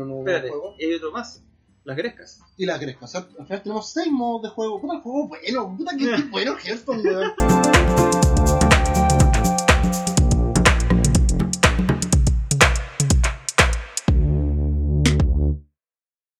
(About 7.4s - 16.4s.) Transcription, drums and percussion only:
7.49 high conga loud
7.49 low conga medium
7.49 shaker loud
7.63 closed hi-hat soft
7.63 shaker soft
7.73 kick loud
7.73 cross-stick loud
7.73 clap loud
7.73 closed hi-hat medium
7.73 shaker soft
7.88 high conga medium
7.88 shaker soft
7.97 low conga loud
7.97 shaker medium
8.12 closed hi-hat soft
8.12 high conga medium
8.12 shaker soft
8.22 kick loud
8.22 closed hi-hat medium
8.22 mid tom medium
8.22 shaker medium
8.37 kick medium
8.37 closed hi-hat soft
8.37 shaker soft
8.47 shaker medium
8.61 closed hi-hat soft
8.61 mid tom medium
8.61 high conga medium
8.61 low conga medium
8.61 shaker soft
8.71 kick loud
8.71 cross-stick loud
8.71 clap loud
8.71 closed hi-hat medium
8.71 shaker soft
8.85 closed hi-hat soft
8.85 shaker soft
8.95 high conga medium
8.95 shaker medium
9.10 closed hi-hat soft
9.10 mid tom loud
9.10 shaker soft
9.19 kick loud
9.19 closed hi-hat medium
9.19 high conga medium
9.19 low conga loud
9.19 shaker soft
9.34 clap soft
9.34 closed hi-hat soft
9.34 shaker soft
9.44 high conga medium
9.44 shaker loud
9.58 closed hi-hat soft
9.58 shaker soft
9.69 kick loud
9.69 cross-stick loud
9.69 clap loud
9.69 closed hi-hat medium
9.69 shaker soft
9.83 high conga medium
9.83 shaker soft
9.93 shaker medium
10.07 closed hi-hat soft
10.07 high conga medium
10.07 shaker soft
10.17 kick loud
10.17 closed hi-hat medium
10.17 mid tom medium
10.31 kick medium
10.31 closed hi-hat soft
10.55 closed hi-hat soft
10.55 high conga medium
10.55 low conga medium
10.66 kick loud
10.66 cross-stick loud
10.66 clap loud
10.66 closed hi-hat medium
10.80 closed hi-hat soft
10.90 cross-stick medium
10.90 high conga medium
11.05 closed hi-hat soft
11.05 mid tom loud
11.15 kick loud
11.15 closed hi-hat medium
11.15 high conga medium
11.29 closed hi-hat soft
11.39 high conga medium
11.39 low conga medium
11.53 closed hi-hat soft
11.64 kick loud
11.64 cross-stick loud
11.64 clap loud
11.64 closed hi-hat medium
11.79 high conga medium
11.89 low conga loud
12.02 closed hi-hat soft
12.02 high conga medium
12.13 kick loud
12.13 closed hi-hat medium
12.13 mid tom medium
12.27 kick medium
12.27 closed hi-hat soft
12.51 closed hi-hat soft
12.51 mid tom medium
12.61 kick loud
12.61 cross-stick loud
12.61 clap loud
12.61 closed hi-hat medium
12.76 closed hi-hat soft
13.00 closed hi-hat soft
13.00 mid tom loud
13.10 kick loud
13.10 closed hi-hat medium
13.24 clap soft
13.24 closed hi-hat soft
13.49 closed hi-hat soft
13.59 kick loud
13.59 cross-stick loud
13.59 clap loud
13.59 closed hi-hat medium
13.73 closed hi-hat soft
13.97 closed hi-hat soft
14.08 kick loud
15.06 snare medium
15.20 kick medium

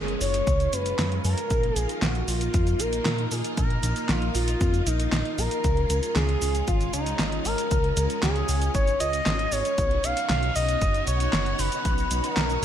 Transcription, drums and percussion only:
0.08 closed hi-hat soft
0.21 open hi-hat medium
0.21 cabasa medium
0.34 closed hi-hat medium
0.34 cabasa soft
0.47 kick loud
0.47 closed hi-hat medium
0.47 cabasa soft
0.60 closed hi-hat soft
0.60 cabasa soft
0.73 closed hi-hat medium
0.73 cabasa medium
0.86 closed hi-hat medium
0.86 cabasa soft
0.99 snare loud
0.99 clap medium
0.99 closed hi-hat medium
0.99 cabasa soft
1.12 closed hi-hat soft
1.25 open hi-hat medium
1.25 cabasa medium
1.38 closed hi-hat medium
1.38 cabasa soft
1.50 kick loud
1.50 closed hi-hat medium
1.50 cabasa soft
1.63 closed hi-hat soft
1.76 closed hi-hat medium
1.76 cabasa medium
1.89 closed hi-hat medium
1.89 cabasa soft
2.02 snare loud
2.02 clap medium
2.02 closed hi-hat medium
2.02 cabasa soft
2.15 closed hi-hat soft
2.28 open hi-hat medium
2.28 cabasa medium
2.41 closed hi-hat medium
2.41 cabasa soft
2.54 kick loud
2.54 closed hi-hat medium
2.54 cabasa soft
2.67 closed hi-hat soft
2.67 cabasa soft
2.80 closed hi-hat medium
2.80 cabasa medium
2.93 closed hi-hat medium
2.93 cabasa soft
3.06 snare loud
3.06 clap medium
3.06 closed hi-hat medium
3.06 cabasa soft
3.18 closed hi-hat soft
3.31 open hi-hat medium
3.31 cabasa medium
3.44 closed hi-hat medium
3.44 cabasa soft
3.57 kick loud
3.57 closed hi-hat medium
3.57 cabasa soft
3.70 closed hi-hat soft
3.83 closed hi-hat medium
3.83 cabasa medium
3.96 closed hi-hat medium
3.96 cabasa soft
4.09 snare loud
4.09 clap medium
4.09 closed hi-hat medium
4.09 cabasa soft
4.22 closed hi-hat soft
4.35 open hi-hat medium
4.35 cabasa medium
4.48 closed hi-hat medium
4.48 cabasa soft
4.61 kick loud
4.61 closed hi-hat medium
4.61 cabasa soft
4.74 closed hi-hat soft
4.74 cabasa soft
4.87 closed hi-hat medium
4.87 cabasa medium
5.00 closed hi-hat medium
5.00 cabasa soft
5.12 snare loud
5.12 clap medium
5.12 closed hi-hat medium
5.12 cabasa soft
5.25 closed hi-hat soft
5.38 open hi-hat medium
5.38 cabasa medium
5.51 closed hi-hat medium
5.51 cabasa soft
5.64 kick loud
5.64 closed hi-hat medium
5.64 cabasa soft
5.77 closed hi-hat soft
5.90 closed hi-hat medium
5.90 cabasa medium
6.03 closed hi-hat soft
6.03 cabasa soft
6.16 snare loud
6.16 clap medium
6.16 closed hi-hat soft
6.16 cabasa soft
6.29 closed hi-hat soft
6.42 open hi-hat medium
6.42 cabasa medium
6.55 closed hi-hat medium
6.55 cabasa soft
6.68 kick loud
6.68 closed hi-hat medium
6.68 cabasa soft
6.81 closed hi-hat soft
6.81 cabasa soft
6.93 closed hi-hat medium
6.93 cabasa medium
7.06 closed hi-hat soft
7.06 cabasa soft
7.19 snare loud
7.19 clap loud
7.19 closed hi-hat medium
7.19 cabasa soft
7.32 closed hi-hat soft
7.45 open hi-hat medium
7.45 cabasa medium
7.58 closed hi-hat medium
7.58 cabasa soft
7.71 kick loud
7.71 closed hi-hat medium
7.71 cabasa soft
7.84 closed hi-hat soft
7.97 closed hi-hat medium
7.97 cabasa medium
8.10 closed hi-hat medium
8.10 cabasa soft
8.23 snare loud
8.23 clap loud
8.23 closed hi-hat medium
8.23 cabasa soft
8.36 closed hi-hat soft
8.49 open hi-hat medium
8.49 cabasa medium
8.62 closed hi-hat medium
8.62 cabasa soft
8.75 kick loud
8.75 closed hi-hat medium
8.75 cabasa soft
8.87 closed hi-hat soft
8.87 cabasa soft
9.00 closed hi-hat medium
9.00 cabasa medium
9.13 closed hi-hat medium
9.13 cabasa soft
9.26 snare loud
9.26 clap loud
9.26 closed hi-hat soft
9.26 cabasa soft
9.39 closed hi-hat soft
9.52 open hi-hat medium
9.52 cabasa medium
9.65 closed hi-hat medium
9.65 cabasa soft
9.78 kick loud
9.78 closed hi-hat medium
9.78 cabasa soft
9.91 closed hi-hat soft
10.04 closed hi-hat medium
10.04 cabasa medium
10.17 closed hi-hat medium
10.17 cabasa soft
10.30 snare loud
10.30 clap loud
10.30 closed hi-hat medium
10.30 cabasa soft
10.43 closed hi-hat soft
10.56 open hi-hat medium
10.56 cabasa medium
10.69 closed hi-hat medium
10.69 cabasa soft
10.81 kick loud
10.81 closed hi-hat medium
10.81 cabasa soft
10.94 closed hi-hat soft
10.94 cabasa soft
11.07 closed hi-hat medium
11.07 cabasa medium
11.20 closed hi-hat soft
11.20 cabasa soft
11.33 snare loud
11.33 clap loud
11.33 closed hi-hat medium
11.33 cabasa soft
11.46 closed hi-hat soft
11.59 open hi-hat medium
11.59 cabasa medium
11.72 closed hi-hat medium
11.72 cabasa soft
11.85 kick loud
11.85 closed hi-hat medium
11.85 cabasa soft
11.98 closed hi-hat soft
11.98 cabasa soft
12.11 closed hi-hat medium
12.11 cabasa medium
12.24 closed hi-hat medium
12.24 cabasa soft
12.37 snare loud
12.37 clap loud
12.37 closed hi-hat medium
12.37 cabasa soft
12.50 closed hi-hat soft
12.50 cabasa soft

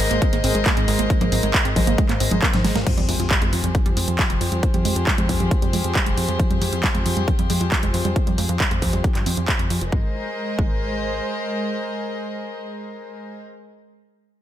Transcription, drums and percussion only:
0.11 closed hi-hat medium
0.22 kick loud
0.22 closed hi-hat medium
0.33 closed hi-hat medium
0.44 open hi-hat loud
0.55 closed hi-hat medium
0.66 kick loud
0.66 clap loud
0.66 closed hi-hat medium
0.77 closed hi-hat medium
0.88 open hi-hat medium
0.99 closed hi-hat medium
1.10 kick loud
1.10 closed hi-hat medium
1.21 closed hi-hat medium
1.21 high conga medium
1.32 open hi-hat loud
1.43 closed hi-hat medium
1.54 kick loud
1.54 clap loud
1.54 closed hi-hat medium
1.65 closed hi-hat medium
1.76 kick medium
1.76 open hi-hat medium
1.76 high conga medium
1.87 closed hi-hat medium
1.98 kick loud
1.98 closed hi-hat medium
2.09 clap soft
2.09 closed hi-hat medium
2.20 open hi-hat loud
2.31 closed hi-hat medium
2.31 high conga medium
2.42 kick loud
2.42 clap loud
2.42 closed hi-hat medium
2.54 snare medium
2.54 closed hi-hat medium
2.54 high conga medium
2.65 snare medium
2.65 open hi-hat medium
2.76 snare medium
2.76 closed hi-hat medium
2.87 kick loud
2.87 closed hi-hat medium
2.87 crash medium
2.98 closed hi-hat medium
3.09 open hi-hat loud
3.20 closed hi-hat medium
3.31 kick loud
3.31 clap loud
3.31 closed hi-hat medium
3.42 closed hi-hat medium
3.53 open hi-hat medium
3.64 closed hi-hat medium
3.75 kick loud
3.75 closed hi-hat medium
3.86 closed hi-hat medium
3.97 open hi-hat loud
4.08 closed hi-hat medium
4.19 kick loud
4.19 clap loud
4.19 closed hi-hat medium
4.30 closed hi-hat medium
4.41 open hi-hat medium
4.52 closed hi-hat medium
4.63 kick loud
4.63 closed hi-hat medium
4.74 closed hi-hat medium
4.85 open hi-hat loud
4.96 closed hi-hat medium
5.07 kick loud
5.07 clap loud
5.07 closed hi-hat medium
5.18 closed hi-hat medium
5.29 kick medium
5.29 open hi-hat medium
5.40 closed hi-hat medium
5.51 kick loud
5.51 closed hi-hat medium
5.62 closed hi-hat medium
5.73 open hi-hat loud
5.84 closed hi-hat medium
5.95 kick loud
5.95 clap loud
5.95 closed hi-hat medium
6.06 closed hi-hat medium
6.17 open hi-hat medium
6.29 closed hi-hat medium
6.40 kick loud
6.40 closed hi-hat medium
6.51 closed hi-hat medium
6.62 open hi-hat loud
6.73 closed hi-hat medium
6.84 kick loud
6.84 clap loud
6.84 closed hi-hat medium
6.95 closed hi-hat medium
7.06 open hi-hat medium
7.17 closed hi-hat medium
7.28 kick loud
7.28 closed hi-hat medium
7.39 closed hi-hat medium
7.50 open hi-hat loud
7.61 closed hi-hat medium
7.72 kick loud
7.72 clap loud
7.72 closed hi-hat medium
7.83 closed hi-hat medium
7.94 open hi-hat medium
8.05 closed hi-hat medium
8.16 kick loud
8.16 closed hi-hat medium
8.27 closed hi-hat medium
8.38 open hi-hat loud
8.49 closed hi-hat medium
8.60 kick loud
8.60 clap loud
8.60 closed hi-hat medium
8.71 closed hi-hat medium
8.82 kick medium
8.82 open hi-hat medium
8.93 closed hi-hat medium
9.04 kick loud
9.04 closed hi-hat medium
9.15 clap soft
9.15 closed hi-hat medium
9.26 open hi-hat loud
9.37 closed hi-hat medium
9.48 kick loud
9.48 clap loud
9.48 closed hi-hat medium
9.59 closed hi-hat medium
9.70 open hi-hat medium
9.81 closed hi-hat medium
9.92 kick loud
10.59 kick loud

